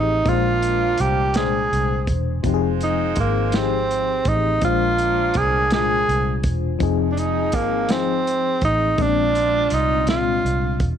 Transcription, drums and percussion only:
0.26 kick, closed hi-hat
0.62 closed hi-hat
0.98 closed hi-hat
1.34 snare, closed hi-hat
1.73 closed hi-hat
2.07 kick, closed hi-hat
2.44 kick, closed hi-hat
2.81 closed hi-hat
3.16 kick, closed hi-hat
3.52 snare, closed hi-hat
3.91 closed hi-hat
4.25 kick, closed hi-hat
4.61 kick, closed hi-hat
4.98 closed hi-hat
5.34 kick, closed hi-hat
5.70 snare, closed hi-hat
6.09 closed hi-hat
6.44 kick, closed hi-hat
6.80 kick, closed hi-hat
7.17 closed hi-hat
7.52 kick, closed hi-hat
7.89 snare, closed hi-hat
8.27 closed hi-hat
8.61 kick, closed hi-hat
8.98 kick, closed hi-hat
9.35 closed hi-hat
9.70 closed hi-hat
10.07 snare, closed hi-hat
10.46 closed hi-hat
10.80 kick, closed hi-hat

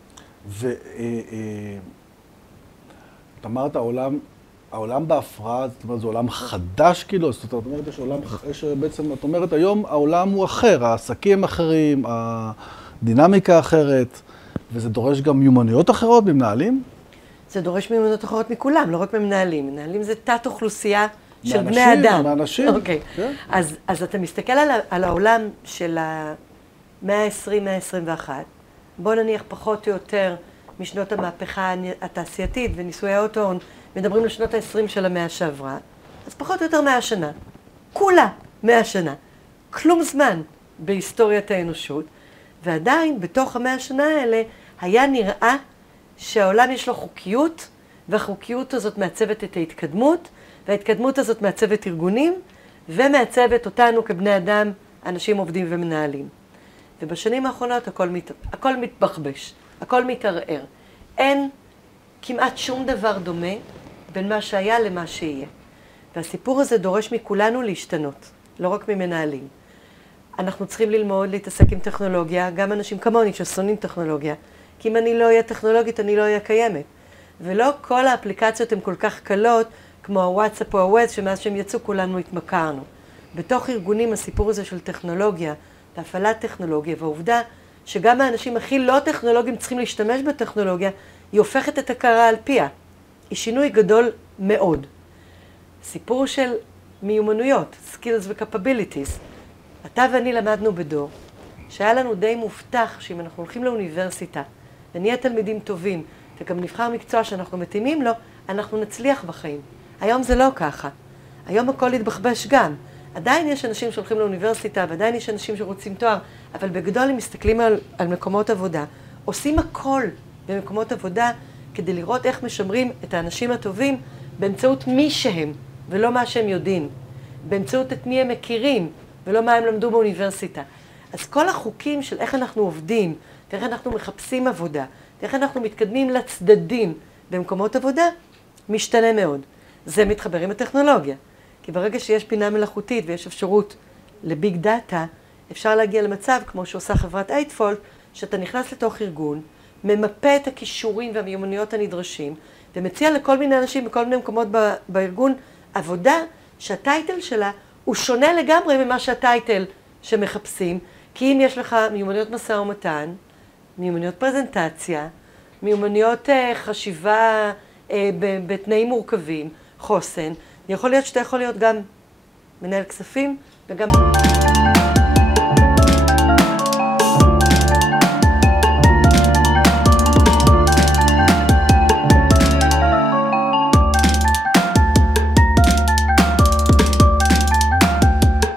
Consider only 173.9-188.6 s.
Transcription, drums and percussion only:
173.94 kick, closed hi-hat
174.14 closed hi-hat
174.19 closed hi-hat
174.24 snare, closed hi-hat
174.29 closed hi-hat
174.34 closed hi-hat
174.41 closed hi-hat
174.48 closed hi-hat
174.55 closed hi-hat
174.75 snare, clap, closed hi-hat
174.96 kick, closed hi-hat
175.16 kick, closed hi-hat
175.36 cross-stick, closed hi-hat
175.57 kick, closed hi-hat
175.77 kick, closed hi-hat
175.83 closed hi-hat
175.88 snare, closed hi-hat
175.93 closed hi-hat
175.98 closed hi-hat
176.08 closed hi-hat
176.18 closed hi-hat
176.39 snare, clap, closed hi-hat
176.59 closed hi-hat
176.66 closed hi-hat
176.73 closed hi-hat
176.99 cross-stick, open hi-hat
177.20 kick, closed hi-hat
177.41 closed hi-hat
177.46 closed hi-hat
177.51 snare, closed hi-hat
177.56 closed hi-hat
177.61 closed hi-hat
177.68 closed hi-hat
177.75 closed hi-hat
177.81 closed hi-hat
178.02 snare, clap, closed hi-hat
178.22 kick, closed hi-hat
178.43 kick, closed hi-hat
178.63 cross-stick, closed hi-hat
178.84 kick, closed hi-hat
179.04 kick, closed hi-hat
179.11 snare, closed hi-hat
179.18 closed hi-hat
179.24 closed hi-hat
179.35 closed hi-hat
179.45 closed hi-hat
179.65 snare, clap, closed hi-hat
179.86 kick, closed hi-hat
179.92 closed hi-hat
179.99 closed hi-hat
180.06 closed hi-hat
180.13 kick, closed hi-hat
180.20 closed hi-hat
180.26 cross-stick, snare, closed hi-hat, open hi-hat
180.33 closed hi-hat
180.40 closed hi-hat
180.47 kick, closed hi-hat
180.67 closed hi-hat
180.72 closed hi-hat
180.77 snare, closed hi-hat
180.83 closed hi-hat
180.88 closed hi-hat
180.94 closed hi-hat
181.01 closed hi-hat
181.08 closed hi-hat
181.29 snare, clap, closed hi-hat
181.49 kick, closed hi-hat
181.69 kick, closed hi-hat
181.89 cross-stick, closed hi-hat
182.10 kick, closed hi-hat
182.31 kick, closed hi-hat
182.36 closed hi-hat
182.41 snare, closed hi-hat
182.46 closed hi-hat
182.51 closed hi-hat
182.61 closed hi-hat
182.71 closed hi-hat
183.73 kick, closed hi-hat
183.94 closed hi-hat
183.99 closed hi-hat
184.04 snare, closed hi-hat
184.09 closed hi-hat
184.14 closed hi-hat
184.21 closed hi-hat
184.28 closed hi-hat
184.35 closed hi-hat
184.55 snare, clap, closed hi-hat
184.75 kick, closed hi-hat
184.96 kick, closed hi-hat
185.16 cross-stick, closed hi-hat
185.37 kick, closed hi-hat
185.57 kick, closed hi-hat
185.64 snare, closed hi-hat
185.71 closed hi-hat
185.77 closed hi-hat
185.88 closed hi-hat
185.98 closed hi-hat
186.18 snare, clap, closed hi-hat
186.39 kick, closed hi-hat
186.45 closed hi-hat
186.52 closed hi-hat
186.59 closed hi-hat
186.66 kick, closed hi-hat
186.73 closed hi-hat
186.79 cross-stick, snare, closed hi-hat, open hi-hat
186.86 closed hi-hat
186.93 closed hi-hat
187.00 kick, closed hi-hat
187.20 closed hi-hat
187.25 closed hi-hat
187.30 snare, closed hi-hat
187.36 closed hi-hat
187.41 closed hi-hat
187.47 closed hi-hat
187.54 closed hi-hat
187.61 closed hi-hat
187.82 snare, clap, closed hi-hat
188.02 kick, closed hi-hat
188.22 kick, closed hi-hat
188.42 cross-stick, closed hi-hat

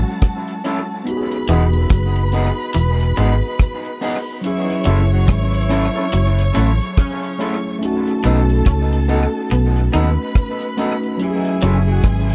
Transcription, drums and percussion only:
0.22 kick, cross-stick, closed hi-hat
0.48 closed hi-hat
0.65 closed hi-hat
1.07 closed hi-hat
1.32 closed hi-hat
1.48 closed hi-hat
1.73 closed hi-hat
1.90 kick, cross-stick, closed hi-hat
2.16 closed hi-hat
2.32 closed hi-hat
2.74 closed hi-hat
3.00 closed hi-hat
3.17 closed hi-hat
3.59 kick, cross-stick, closed hi-hat
3.85 closed hi-hat
4.02 open hi-hat
4.44 closed hi-hat
4.70 closed hi-hat
4.86 closed hi-hat
5.28 kick, cross-stick, closed hi-hat
5.54 closed hi-hat
5.70 cross-stick, closed hi-hat
6.13 closed hi-hat
6.38 closed hi-hat
6.56 closed hi-hat
6.81 closed hi-hat
6.97 kick, cross-stick, closed hi-hat
7.23 closed hi-hat
7.41 closed hi-hat
7.83 closed hi-hat
8.07 closed hi-hat
8.24 closed hi-hat
8.49 closed hi-hat
8.66 kick, cross-stick, closed hi-hat
8.93 closed hi-hat
9.09 closed hi-hat
9.51 closed hi-hat
9.76 closed hi-hat
9.93 closed hi-hat
10.35 kick, cross-stick, closed hi-hat
10.60 closed hi-hat
10.78 closed hi-hat
11.03 closed hi-hat
11.20 closed hi-hat
11.45 closed hi-hat
11.61 closed hi-hat
12.04 kick, cross-stick, closed hi-hat
12.30 closed hi-hat

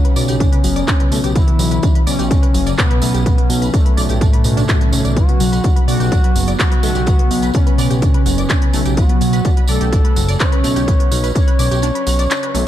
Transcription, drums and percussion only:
0.05 closed hi-hat
0.16 open hi-hat, tambourine
0.28 closed hi-hat, tambourine
0.40 kick, closed hi-hat, tambourine
0.53 closed hi-hat
0.64 open hi-hat, tambourine
0.76 closed hi-hat, tambourine
0.88 kick, clap, closed hi-hat, tambourine
1.00 closed hi-hat
1.12 open hi-hat, tambourine
1.24 closed hi-hat, tambourine
1.35 kick, closed hi-hat, tambourine
1.48 closed hi-hat
1.59 open hi-hat, tambourine
1.71 closed hi-hat, tambourine
1.83 kick, closed hi-hat, tambourine
1.95 closed hi-hat
2.07 open hi-hat, tambourine
2.19 closed hi-hat, tambourine
2.31 kick, closed hi-hat, tambourine
2.43 closed hi-hat
2.54 open hi-hat, tambourine
2.66 closed hi-hat, tambourine
2.78 kick, clap, closed hi-hat, tambourine
2.91 closed hi-hat
3.02 open hi-hat, tambourine
3.14 closed hi-hat, tambourine
3.26 kick, closed hi-hat, tambourine
3.38 closed hi-hat
3.50 open hi-hat, tambourine
3.62 closed hi-hat, tambourine
3.74 kick, closed hi-hat, tambourine
3.86 closed hi-hat
3.97 open hi-hat, tambourine
4.09 closed hi-hat, tambourine
4.21 kick, closed hi-hat, tambourine
4.33 closed hi-hat
4.44 open hi-hat, tambourine
4.57 closed hi-hat, tambourine
4.68 kick, clap, closed hi-hat, tambourine
4.81 closed hi-hat
4.93 open hi-hat, tambourine
5.05 closed hi-hat, tambourine
5.17 kick, closed hi-hat, tambourine
5.29 closed hi-hat
5.40 open hi-hat, tambourine
5.53 closed hi-hat, tambourine
5.64 kick, closed hi-hat, tambourine
5.76 closed hi-hat
5.88 open hi-hat, tambourine
6.00 closed hi-hat, tambourine
6.12 kick, closed hi-hat, tambourine
6.24 closed hi-hat
6.36 open hi-hat, tambourine
6.47 closed hi-hat, tambourine
6.59 kick, clap, closed hi-hat, tambourine
6.72 closed hi-hat
6.83 open hi-hat, tambourine
6.95 closed hi-hat, tambourine
7.06 kick, closed hi-hat, tambourine
7.19 closed hi-hat
7.31 open hi-hat, tambourine
7.42 closed hi-hat, tambourine
7.54 kick, closed hi-hat, tambourine
7.67 closed hi-hat
7.78 open hi-hat, tambourine
7.91 closed hi-hat, tambourine
8.02 kick, closed hi-hat, tambourine
8.14 closed hi-hat
8.26 open hi-hat, tambourine
8.38 closed hi-hat, tambourine
8.49 kick, clap, closed hi-hat, tambourine
8.62 closed hi-hat
8.73 open hi-hat, tambourine
8.85 closed hi-hat, tambourine
8.97 kick, closed hi-hat, tambourine
9.09 closed hi-hat
9.21 open hi-hat, tambourine
9.33 closed hi-hat, tambourine
9.45 kick, closed hi-hat, tambourine
9.57 closed hi-hat
9.68 open hi-hat, tambourine
9.81 closed hi-hat, tambourine
9.93 kick, closed hi-hat, tambourine
10.05 closed hi-hat
10.16 open hi-hat, tambourine
10.29 closed hi-hat, tambourine
10.40 kick, clap, closed hi-hat, tambourine
10.52 closed hi-hat
10.64 open hi-hat, tambourine
10.76 closed hi-hat, tambourine
10.88 kick, closed hi-hat, tambourine
11.00 closed hi-hat
11.12 open hi-hat, tambourine
11.24 closed hi-hat, tambourine
11.35 kick, closed hi-hat, tambourine
11.48 closed hi-hat
11.59 open hi-hat, tambourine
11.71 closed hi-hat, tambourine
11.82 closed hi-hat, tambourine
11.95 closed hi-hat
12.07 open hi-hat, tambourine
12.19 closed hi-hat, tambourine
12.31 clap, closed hi-hat, tambourine
12.43 closed hi-hat
12.55 open hi-hat, tambourine

